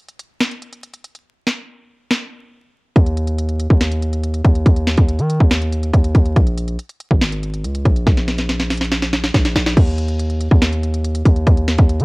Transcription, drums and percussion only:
0.08 closed hi-hat soft
0.19 closed hi-hat medium
0.40 snare loud
0.40 closed hi-hat loud
0.51 closed hi-hat medium
0.62 closed hi-hat medium
0.73 closed hi-hat medium
0.83 closed hi-hat medium
0.94 closed hi-hat medium
1.04 closed hi-hat medium
1.15 closed hi-hat soft
1.47 snare medium
2.11 snare loud
2.96 kick loud
2.96 closed hi-hat medium
3.06 closed hi-hat medium
3.17 closed hi-hat medium
3.27 closed hi-hat medium
3.38 closed hi-hat medium
3.49 closed hi-hat soft
3.60 closed hi-hat medium
3.70 kick medium
3.81 snare loud
3.81 closed hi-hat medium
3.92 closed hi-hat medium
4.02 closed hi-hat medium
4.13 closed hi-hat medium
4.24 closed hi-hat medium
4.34 closed hi-hat medium
4.45 kick loud
4.45 closed hi-hat medium
4.55 closed hi-hat soft
4.66 kick loud
4.66 closed hi-hat medium
4.76 closed hi-hat medium
4.87 snare loud
4.87 closed hi-hat medium
4.97 kick loud
4.97 closed hi-hat medium
5.09 closed hi-hat medium
5.19 closed hi-hat soft
5.30 closed hi-hat medium
5.41 kick medium
5.51 snare loud
5.51 closed hi-hat loud
5.62 closed hi-hat medium
5.73 closed hi-hat medium
5.83 closed hi-hat medium
5.94 kick medium
5.94 closed hi-hat medium
6.04 closed hi-hat medium
6.15 kick medium
6.15 closed hi-hat medium
6.26 closed hi-hat soft
6.36 kick loud
6.36 closed hi-hat medium
6.47 closed hi-hat medium
6.57 closed hi-hat medium
6.68 closed hi-hat medium
6.79 closed hi-hat medium
6.89 closed hi-hat soft
7.00 closed hi-hat medium
7.11 kick medium
7.21 snare loud
7.21 closed hi-hat loud
7.32 closed hi-hat medium
7.43 closed hi-hat medium
7.54 closed hi-hat medium
7.64 closed hi-hat medium
7.75 closed hi-hat medium
7.85 kick loud
7.85 closed hi-hat medium
7.96 closed hi-hat soft
8.06 kick loud
8.06 snare medium
8.06 closed hi-hat medium
8.17 snare medium
8.17 closed hi-hat medium
8.28 snare medium
8.28 closed hi-hat medium
8.38 snare medium
8.38 closed hi-hat medium
8.49 snare medium
8.49 closed hi-hat medium
8.60 snare medium
8.60 closed hi-hat soft
8.70 snare medium
8.70 closed hi-hat medium
8.70 open hi-hat medium
8.78 snare medium
8.78 closed hi-hat medium
8.85 closed hi-hat medium
8.92 snare medium
8.92 closed hi-hat loud
9.02 snare medium
9.02 closed hi-hat medium
9.13 snare medium
9.13 closed hi-hat medium
9.24 snare medium
9.24 closed hi-hat medium
9.34 kick medium
9.34 snare loud
9.34 closed hi-hat medium
9.45 snare medium
9.45 closed hi-hat medium
9.56 snare loud
9.56 closed hi-hat medium
9.66 snare medium
9.77 kick loud
9.77 closed hi-hat medium
9.77 crash loud
9.87 closed hi-hat medium
9.98 closed hi-hat medium
10.08 closed hi-hat medium
10.19 closed hi-hat medium
10.30 closed hi-hat soft
10.41 closed hi-hat medium
10.51 kick loud
10.62 snare loud
10.62 closed hi-hat loud
10.73 closed hi-hat medium
10.83 closed hi-hat medium
10.94 closed hi-hat medium
11.05 closed hi-hat medium
11.15 closed hi-hat medium
11.26 kick loud
11.26 closed hi-hat medium
11.36 closed hi-hat soft
11.47 kick loud
11.47 closed hi-hat medium
11.57 closed hi-hat medium
11.68 snare loud
11.68 closed hi-hat medium
11.78 kick loud
11.78 closed hi-hat medium
11.89 closed hi-hat medium
12.00 closed hi-hat soft

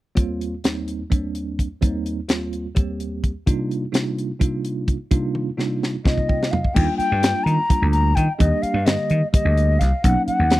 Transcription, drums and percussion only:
0.17 kick medium
0.17 closed hi-hat medium
0.41 closed hi-hat soft
0.64 snare medium
0.64 closed hi-hat medium
0.88 closed hi-hat soft
1.12 kick medium
1.12 closed hi-hat medium
1.35 closed hi-hat medium
1.59 kick medium
1.59 closed hi-hat soft
1.82 kick medium
1.82 closed hi-hat medium
2.06 closed hi-hat soft
2.29 snare medium
2.29 closed hi-hat medium
2.53 closed hi-hat soft
2.76 kick medium
2.76 closed hi-hat medium
3.00 closed hi-hat soft
3.24 kick medium
3.24 closed hi-hat soft
3.47 kick medium
3.47 closed hi-hat medium
3.71 closed hi-hat soft
3.94 snare medium
3.94 closed hi-hat medium
4.18 closed hi-hat soft
4.41 kick medium
4.41 closed hi-hat medium
4.65 closed hi-hat medium
4.88 kick medium
4.88 closed hi-hat soft
5.11 kick medium
5.11 closed hi-hat medium
5.35 high tom soft
5.59 snare soft
5.83 snare soft
6.05 kick medium
6.05 snare medium
6.18 kick medium
6.29 kick medium
6.43 snare medium
6.53 floor tom medium
6.64 kick medium
6.76 kick medium
6.76 crash medium
7.00 closed hi-hat soft
7.23 snare loud
7.23 closed hi-hat medium
7.47 closed hi-hat medium
7.70 kick medium
7.70 closed hi-hat medium
7.93 closed hi-hat medium
8.17 kick medium
8.17 closed hi-hat medium
8.40 kick loud
8.40 closed hi-hat medium
8.63 closed hi-hat medium
8.86 snare loud
8.86 closed hi-hat medium
9.10 closed hi-hat medium
9.34 kick medium
9.34 closed hi-hat medium
9.57 closed hi-hat medium
9.81 kick medium
9.81 snare soft
9.81 closed hi-hat medium
10.04 kick loud
10.04 closed hi-hat medium
10.28 closed hi-hat soft
10.50 snare medium
10.50 closed hi-hat medium

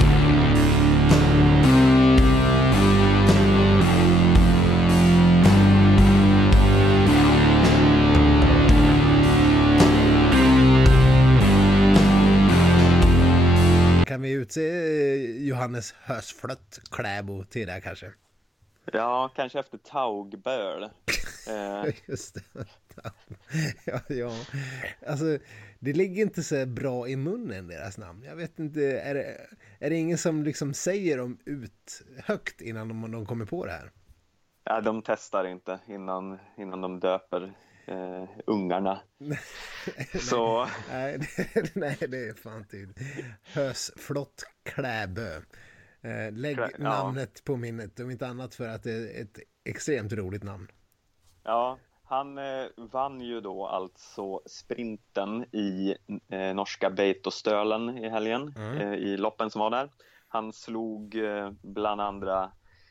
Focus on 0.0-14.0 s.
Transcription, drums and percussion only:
0.00 kick loud
0.00 open hi-hat medium
0.55 open hi-hat medium
1.09 snare loud
1.09 open hi-hat medium
1.63 open hi-hat medium
2.18 kick loud
2.18 open hi-hat medium
2.72 open hi-hat medium
3.27 snare loud
3.27 open hi-hat medium
3.81 open hi-hat medium
4.35 kick loud
4.35 open hi-hat medium
4.89 open hi-hat medium
5.44 snare loud
5.44 open hi-hat medium
5.98 kick medium
5.98 open hi-hat medium
6.52 kick loud
6.52 open hi-hat medium
7.07 open hi-hat medium
7.63 snare medium
8.15 mid tom medium
8.42 floor tom medium
8.69 kick loud
8.69 open hi-hat medium
9.23 open hi-hat medium
9.78 snare loud
9.78 open hi-hat medium
10.32 open hi-hat medium
10.86 kick loud
10.86 open hi-hat medium
11.40 open hi-hat medium
11.94 snare loud
11.94 open hi-hat medium
12.49 open hi-hat medium
12.78 snare soft
13.02 kick loud
13.02 open hi-hat medium
13.56 open hi-hat medium

